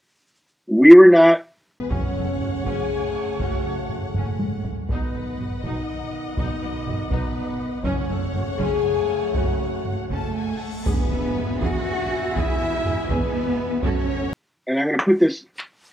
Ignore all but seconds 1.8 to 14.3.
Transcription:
1.80 1.91 B4 medium
1.90 2.00 F#1 medium
1.90 2.62 F#2 medium
1.90 2.00 F#2 medium
1.90 4.61 C#3 medium
1.90 4.61 A3 medium
1.90 2.66 C#4 loud
1.90 2.14 C#4 medium
1.90 4.69 C#5 medium
1.90 2.65 C#5 medium
1.90 4.65 F#5 medium
1.90 taiko medium
2.16 2.24 F#1 medium
2.16 2.25 F#2 medium
2.16 2.25 A4 soft
2.40 2.48 F#1 medium
2.40 2.49 F#2 medium
2.40 2.50 F#4 medium
2.40 taiko low-mid soft
2.65 2.73 F#1 medium
2.65 2.75 F#2 medium
2.65 2.89 C#4 medium
2.65 3.40 G#4 loud
2.65 3.40 G#5 medium
2.65 taiko medium
3.40 3.48 F#1 medium
3.40 3.49 F#2 medium
3.40 3.64 C#4 medium
3.40 4.15 F#4 medium
3.40 4.14 F#5 medium
3.40 taiko medium
3.65 3.73 F#1 soft
3.65 3.73 F#2 soft
3.65 3.74 A4 soft
3.89 3.97 F#1 soft
3.89 3.98 F#2 soft
3.89 3.99 F#4 soft
3.89 taiko low-mid soft
4.14 4.22 F#1 medium
4.14 4.38 A2 medium
4.14 4.39 C#4 medium
4.14 taiko low-mid medium
4.40 4.65 G#2 medium
4.40 taiko high medium
4.64 4.89 F#2 medium
4.64 taiko low medium
4.88 4.98 B1 medium
4.88 4.96 B2 medium
4.88 7.81 D#3 medium
4.88 5.59 B3 medium
4.88 7.81 B3 medium
4.88 5.13 D#4 medium
4.88 5.59 B4 medium
4.88 7.81 D#5 medium
4.88 7.81 F#5 medium
4.88 taiko medium
5.13 5.22 B1 soft
5.13 5.21 B2 soft
5.13 5.23 B4 soft
5.38 5.47 B1 soft
5.38 5.46 B2 medium
5.38 5.47 F#4 medium
5.38 taiko low-mid soft
5.63 5.72 B1 medium
5.63 5.72 B2 medium
5.63 5.87 D#4 medium
5.63 6.35 D#4 medium
5.63 6.35 D#5 medium
5.63 taiko medium
6.36 6.47 B1 medium
6.36 6.46 B2 medium
6.36 7.09 D#4 medium
6.36 6.60 D#4 medium
6.36 7.09 D#5 medium
6.36 taiko medium
6.62 6.71 B1 soft
6.62 6.71 B2 medium
6.62 6.70 B4 soft
6.86 6.96 B1 medium
6.86 6.94 B2 soft
6.86 6.95 F#4 medium
6.86 taiko low-mid medium
7.09 7.19 B1 medium
7.09 7.19 B2 medium
7.09 7.84 B3 medium
7.09 7.34 D#4 medium
7.09 7.82 B4 medium
7.09 taiko medium
7.82 7.93 F#1 medium
7.82 7.92 F#2 medium
7.82 8.55 F#2 medium
7.82 10.57 C#3 medium
7.82 10.56 A3 medium
7.82 8.57 C#4 loud
7.82 8.07 C#4 medium
7.82 8.58 C#5 medium
7.82 10.66 C#5 medium
7.82 10.02 F#5 medium
7.82 taiko medium
8.08 8.18 F#1 medium
8.08 8.16 F#2 medium
8.08 8.19 A4 medium
8.33 8.42 F#1 medium
8.33 8.41 F#2 medium
8.33 8.43 F#4 medium
8.33 taiko low-mid soft
8.57 8.68 F#1 loud
8.57 8.66 F#2 medium
8.57 8.83 C#4 medium
8.57 9.33 G#4 loud
8.57 9.35 G#5 loud
8.57 taiko medium
9.34 9.42 F#1 medium
9.34 9.42 F#2 medium
9.34 9.59 C#4 medium
9.34 10.11 F#4 medium
9.34 10.58 F#5 medium
9.34 taiko loud
9.34 cymbal swell medium
9.60 9.68 F#1 soft
9.60 9.68 F#2 soft
9.60 9.68 A4 soft
9.85 9.93 F#1 soft
9.85 9.93 F#2 medium
9.85 9.93 F#4 soft
9.85 taiko low-mid medium
10.09 10.18 F#1 medium
10.09 10.19 F#2 medium
10.09 10.83 A3 medium
10.09 10.34 C#4 medium
10.09 10.89 A4 medium
10.09 10.82 A4 medium
10.09 10.35 A5 medium
10.09 taiko medium
10.36 10.61 G#5 medium
10.61 10.86 F#5 medium
10.86 10.94 E2 medium
10.86 13.78 B2 medium
10.86 13.78 G#3 medium
10.86 11.62 B3 medium
10.86 11.10 G#4 medium
10.86 11.62 B4 medium
10.86 11.64 B4 medium
10.86 13.78 E5 medium
10.86 13.78 G#5 medium
10.86 taiko loud
10.86 tam-tam medium
10.86 impact medium
11.11 11.19 E2 medium
11.11 11.20 G#4 soft
11.11 11.20 E5 medium
11.37 11.45 E2 medium
11.37 11.45 G#4 medium
11.37 11.45 B4 medium
11.37 taiko low-mid medium
11.61 11.69 E2 loud
11.61 12.20 F#4 loud
11.61 12.36 F#4 loud
11.61 11.85 G#4 medium
11.61 12.34 F#5 medium
11.61 12.38 F#5 loud
11.61 taiko medium
12.35 12.44 E2 loud
12.35 13.09 E4 loud
12.35 13.08 E4 medium
12.35 12.58 G#4 medium
12.35 13.09 E5 medium
12.35 13.08 E5 medium
12.35 taiko loud
12.60 12.69 E2 medium
12.60 12.68 G#4 medium
12.60 12.68 E5 medium
12.84 12.94 E2 medium
12.84 12.92 G#4 medium
12.84 12.93 B4 medium
12.84 taiko low-mid medium
13.08 13.18 E2 loud
13.08 13.82 B3 medium
13.08 13.82 B3 loud
13.08 13.32 G#4 medium
13.08 13.84 B4 loud
13.08 13.82 B4 medium
13.08 taiko medium
13.82 14.33 F#2 medium
13.82 13.92 F#2 loud
13.82 14.33 A3 loud
13.82 14.33 C#4 loud
13.82 14.06 F#4 loud
13.82 14.06 A4 medium
13.82 14.33 C#5 medium
13.82 14.33 C#5 loud
13.82 14.33 C#5 medium
13.82 14.33 F#5 medium
13.82 taiko loud
14.08 14.16 F#2 medium
14.08 14.16 A4 medium
14.08 14.16 C#5 medium

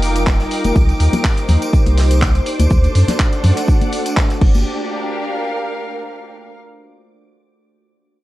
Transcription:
0.00 0.45 F1 loud
0.00 0.72 G3 medium
0.00 0.74 D#4 medium
0.00 2.46 D#4 medium
0.00 0.74 F4 medium
0.00 0.74 A#4 medium
0.00 2.46 A#4 medium
0.00 1.44 F5 medium
0.00 2.46 G5 medium
0.00 4.67 D6 medium
0.00 open hi-hat loud
0.00 shaker medium
0.16 closed hi-hat medium
0.16 tambourine medium
0.26 kick loud
0.26 snare loud
0.26 clap loud
0.26 tambourine medium
0.26 high conga medium
0.26 shaker medium
0.40 snare soft
0.40 closed hi-hat soft
0.40 tambourine soft
0.51 open hi-hat medium
0.51 shaker medium
0.64 0.72 F1 loud
0.64 closed hi-hat medium
0.64 tambourine medium
0.64 high conga medium
0.76 0.93 C2 loud
0.76 2.45 A#3 medium
0.76 2.45 D#4 medium
0.76 2.45 G4 medium
0.76 4.38 C5 medium
0.76 kick loud
0.76 tambourine medium
0.76 low conga medium
0.76 shaker medium
0.89 closed hi-hat soft
0.89 tambourine soft
1.00 1.08 D#2 medium
1.00 open hi-hat loud
1.00 shaker medium
1.13 closed hi-hat medium
1.13 tambourine medium
1.13 high conga medium
1.13 low conga medium
1.18 4.41 C5 medium
1.24 kick loud
1.24 snare loud
1.24 clap loud
1.24 open hi-hat medium
1.24 tambourine medium
1.37 closed hi-hat soft
1.37 closed hi-hat medium
1.37 tambourine soft
1.48 1.57 D#2 loud
1.48 open hi-hat medium
1.48 high conga medium
1.48 low conga medium
1.48 shaker medium
1.62 closed hi-hat medium
1.62 tambourine medium
1.73 kick loud
1.73 tambourine medium
1.73 shaker medium
1.86 2.40 C2 loud
1.86 closed hi-hat medium
1.86 tambourine soft
1.86 high conga medium
1.97 snare loud
1.97 open hi-hat medium
1.97 open hi-hat loud
2.10 closed hi-hat medium
2.10 closed hi-hat soft
2.10 tambourine medium
2.22 kick loud
2.22 snare loud
2.22 clap loud
2.22 high conga medium
2.22 shaker medium
2.35 closed hi-hat soft
2.35 tambourine soft
2.46 4.40 A3 medium
2.46 4.40 D4 medium
2.46 4.40 F#4 medium
2.46 open hi-hat medium
2.46 shaker medium
2.60 2.67 D2 loud
2.60 closed hi-hat medium
2.60 tambourine medium
2.60 high conga medium
2.64 4.42 A4 medium
2.70 2.88 D2 loud
2.70 kick loud
2.70 tambourine medium
2.70 low conga medium
2.70 shaker medium
2.84 closed hi-hat soft
2.84 tambourine soft
2.95 3.03 F#2 loud
2.95 open hi-hat loud
2.95 shaker medium
3.08 snare medium
3.08 closed hi-hat medium
3.08 tambourine medium
3.08 high conga medium
3.08 low conga medium
3.19 4.42 F#5 medium
3.19 kick loud
3.19 snare loud
3.19 clap loud
3.19 shaker medium
3.33 closed hi-hat medium
3.33 tambourine soft
3.44 3.52 F#2 loud
3.44 open hi-hat medium
3.44 low conga medium
3.44 shaker medium
3.56 snare soft
3.56 closed hi-hat medium
3.56 tambourine medium
3.68 kick loud
3.68 tambourine medium
3.68 shaker medium
3.81 closed hi-hat medium
3.81 tambourine soft
3.81 high conga medium
3.92 open hi-hat loud
3.92 shaker medium
4.06 closed hi-hat medium
4.06 tambourine medium
4.16 kick loud
4.16 snare loud
4.16 clap loud
4.16 tambourine medium
4.16 high conga medium
4.16 shaker medium
4.30 snare medium
4.30 closed hi-hat soft
4.30 tambourine soft
4.41 4.64 G1 medium
4.41 6.33 D4 medium
4.41 kick loud
4.41 crash medium
4.49 6.33 G4 medium
4.55 tambourine medium
4.55 high conga medium
4.81 6.57 A#4 medium
4.88 6.57 F5 medium

